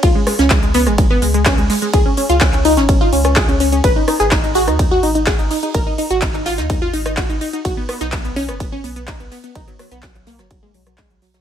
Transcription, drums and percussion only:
0.03 kick, closed hi-hat, ride
0.27 cross-stick, closed hi-hat, open hi-hat
0.39 snare, closed hi-hat
0.50 kick, snare, clap, closed hi-hat, ride
0.62 closed hi-hat
0.74 snare, closed hi-hat, open hi-hat
0.86 cross-stick, closed hi-hat
0.98 kick, closed hi-hat, ride
1.22 closed hi-hat, open hi-hat
1.34 closed hi-hat
1.46 kick, snare, clap, closed hi-hat, ride
1.58 closed hi-hat
1.70 snare, open hi-hat
1.82 closed hi-hat
1.93 kick, closed hi-hat, ride
2.17 closed hi-hat, open hi-hat
2.29 closed hi-hat
2.41 kick, snare, clap, closed hi-hat, ride
2.53 clap, closed hi-hat
2.65 closed hi-hat, open hi-hat
2.77 snare, closed hi-hat
2.89 kick, closed hi-hat, ride
3.13 closed hi-hat, open hi-hat
3.24 cross-stick, closed hi-hat
3.36 kick, snare, clap, closed hi-hat, ride
3.49 closed hi-hat
3.60 closed hi-hat, open hi-hat
3.72 closed hi-hat
3.84 kick, closed hi-hat, ride
4.08 cross-stick, closed hi-hat, open hi-hat
4.20 snare, closed hi-hat
4.31 kick, snare, clap, closed hi-hat, ride
4.44 closed hi-hat
4.54 closed hi-hat, open hi-hat
4.68 cross-stick, closed hi-hat
4.79 kick, closed hi-hat, ride
5.03 closed hi-hat, open hi-hat
5.15 closed hi-hat
5.27 kick, snare, clap, closed hi-hat, ride
5.39 closed hi-hat
5.50 snare, open hi-hat
5.63 closed hi-hat
5.74 kick, closed hi-hat, ride
5.98 closed hi-hat, open hi-hat
6.10 closed hi-hat
6.22 kick, snare, clap, closed hi-hat, ride
6.34 clap, closed hi-hat
6.45 snare, closed hi-hat, open hi-hat
6.58 snare, closed hi-hat
6.70 kick, closed hi-hat, ride
6.93 closed hi-hat, open hi-hat
7.06 cross-stick, closed hi-hat
7.17 kick, snare, clap, closed hi-hat, ride
7.30 closed hi-hat
7.41 closed hi-hat, open hi-hat
7.53 closed hi-hat
7.65 kick, closed hi-hat, ride
7.89 cross-stick, closed hi-hat, open hi-hat
8.01 snare, closed hi-hat
8.12 kick, snare, clap, closed hi-hat, ride
8.24 closed hi-hat
8.36 snare, closed hi-hat, open hi-hat
8.48 cross-stick, closed hi-hat
8.60 kick, closed hi-hat, ride
8.84 closed hi-hat, open hi-hat
8.96 closed hi-hat
9.07 kick, snare, clap, closed hi-hat, ride
9.20 closed hi-hat
9.31 snare, open hi-hat
9.44 closed hi-hat
9.55 kick, closed hi-hat, ride
9.68 closed hi-hat
9.79 cross-stick, closed hi-hat, open hi-hat
9.91 closed hi-hat
10.03 kick, snare, clap, closed hi-hat, ride
10.15 clap, closed hi-hat
10.26 snare, closed hi-hat, open hi-hat
10.38 cross-stick, snare, closed hi-hat
10.51 kick, closed hi-hat, ride
10.74 closed hi-hat, open hi-hat
10.86 cross-stick, closed hi-hat
10.98 kick, snare, clap, closed hi-hat, ride
11.10 closed hi-hat
11.22 snare, open hi-hat
11.34 snare, closed hi-hat

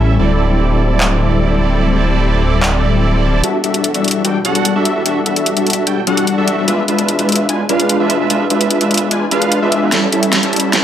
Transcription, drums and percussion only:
1.00 clap
2.63 clap
3.44 closed hi-hat
3.64 closed hi-hat
3.74 closed hi-hat
3.84 closed hi-hat
3.94 closed hi-hat
4.04 closed hi-hat
4.08 closed hi-hat
4.11 closed hi-hat
4.25 closed hi-hat
4.45 closed hi-hat
4.55 closed hi-hat
4.65 closed hi-hat
4.85 closed hi-hat
5.06 closed hi-hat
5.26 closed hi-hat
5.36 closed hi-hat
5.46 closed hi-hat
5.57 closed hi-hat
5.67 closed hi-hat
5.70 closed hi-hat
5.73 closed hi-hat
5.87 closed hi-hat
6.07 closed hi-hat
6.17 closed hi-hat
6.27 closed hi-hat
6.48 closed hi-hat
6.68 closed hi-hat
6.88 closed hi-hat
6.99 closed hi-hat
7.08 closed hi-hat
7.19 closed hi-hat
7.29 closed hi-hat
7.32 closed hi-hat
7.36 closed hi-hat
7.49 closed hi-hat
7.69 closed hi-hat
7.80 closed hi-hat
7.89 closed hi-hat
8.10 closed hi-hat
8.30 closed hi-hat
8.50 closed hi-hat
8.61 closed hi-hat
8.71 closed hi-hat
8.81 closed hi-hat
8.91 closed hi-hat
8.94 closed hi-hat
8.98 closed hi-hat
9.11 closed hi-hat
9.31 closed hi-hat
9.42 closed hi-hat
9.52 closed hi-hat
9.72 closed hi-hat
9.92 snare, closed hi-hat
10.12 closed hi-hat
10.23 closed hi-hat
10.33 snare, closed hi-hat
10.43 closed hi-hat
10.53 closed hi-hat
10.56 closed hi-hat
10.60 closed hi-hat
10.73 snare, closed hi-hat

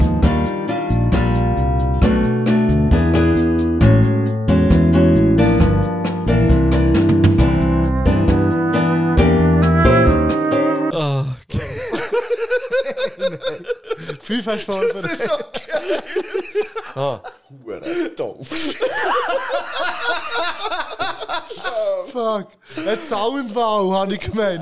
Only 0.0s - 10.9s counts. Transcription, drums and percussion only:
0.00 kick, closed hi-hat
0.23 kick, cross-stick, closed hi-hat
0.45 closed hi-hat
0.67 closed hi-hat
0.90 closed hi-hat
1.12 kick, cross-stick, closed hi-hat
1.35 closed hi-hat
1.57 closed hi-hat
1.79 closed hi-hat
2.02 kick, cross-stick, closed hi-hat
2.24 closed hi-hat
2.46 cross-stick, closed hi-hat
2.69 closed hi-hat
2.91 kick, closed hi-hat
3.14 cross-stick, closed hi-hat
3.36 closed hi-hat
3.58 closed hi-hat
3.81 kick, cross-stick, closed hi-hat
4.03 closed hi-hat
4.26 closed hi-hat
4.48 closed hi-hat
4.70 kick, cross-stick, closed hi-hat
4.92 closed hi-hat
5.15 closed hi-hat
5.38 closed hi-hat
5.60 kick, cross-stick, closed hi-hat
5.82 closed hi-hat
6.05 cross-stick, closed hi-hat
6.27 closed hi-hat
6.49 kick, closed hi-hat
6.72 cross-stick, closed hi-hat
6.94 snare
7.09 mid tom
7.24 floor tom
7.38 kick, cross-stick, closed hi-hat
7.61 closed hi-hat
7.84 closed hi-hat
8.06 kick, closed hi-hat
8.28 kick, cross-stick, closed hi-hat
8.50 closed hi-hat
8.73 closed hi-hat
8.95 closed hi-hat
9.17 kick, cross-stick, closed hi-hat
9.40 closed hi-hat
9.62 cross-stick, closed hi-hat
9.85 kick, closed hi-hat
10.07 kick, closed hi-hat
10.29 cross-stick, closed hi-hat
10.52 closed hi-hat
10.74 closed hi-hat

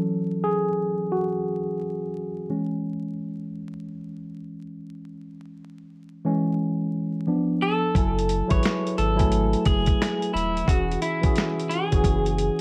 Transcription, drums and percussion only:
7.95 kick, closed hi-hat
8.19 closed hi-hat
8.29 closed hi-hat
8.50 kick, closed hi-hat
8.63 finger snap, snare, closed hi-hat
8.87 closed hi-hat
8.98 closed hi-hat
9.19 kick, closed hi-hat
9.32 closed hi-hat
9.53 closed hi-hat
9.65 kick, closed hi-hat
9.86 kick, closed hi-hat
10.02 finger snap, snare, closed hi-hat
10.22 closed hi-hat
10.37 closed hi-hat
10.57 closed hi-hat
10.68 kick, closed hi-hat
10.92 closed hi-hat
11.02 closed hi-hat
11.23 kick, closed hi-hat
11.36 finger snap, snare, closed hi-hat
11.59 closed hi-hat
11.71 closed hi-hat
11.92 kick, closed hi-hat
12.04 kick, closed hi-hat
12.26 closed hi-hat
12.38 closed hi-hat

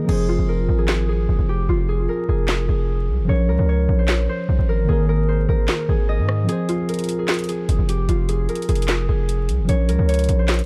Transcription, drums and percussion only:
0.09 crash
0.88 snare, clap
2.48 snare, clap
4.08 snare, clap
5.68 snare, clap
6.29 cross-stick
6.49 closed hi-hat
6.69 closed hi-hat
6.89 closed hi-hat
6.94 closed hi-hat
6.99 closed hi-hat
7.04 closed hi-hat
7.09 closed hi-hat
7.28 snare, clap, closed hi-hat
7.34 closed hi-hat
7.39 closed hi-hat
7.44 closed hi-hat
7.49 closed hi-hat
7.69 closed hi-hat
7.89 closed hi-hat
8.09 closed hi-hat
8.29 closed hi-hat
8.49 closed hi-hat
8.55 closed hi-hat
8.62 closed hi-hat
8.69 closed hi-hat
8.75 closed hi-hat
8.82 closed hi-hat
8.88 snare, clap, closed hi-hat
9.29 closed hi-hat
9.49 closed hi-hat
9.69 closed hi-hat
9.89 closed hi-hat
10.09 closed hi-hat
10.14 closed hi-hat
10.19 closed hi-hat
10.24 closed hi-hat
10.29 closed hi-hat
10.48 snare, clap, closed hi-hat
10.54 closed hi-hat
10.59 closed hi-hat

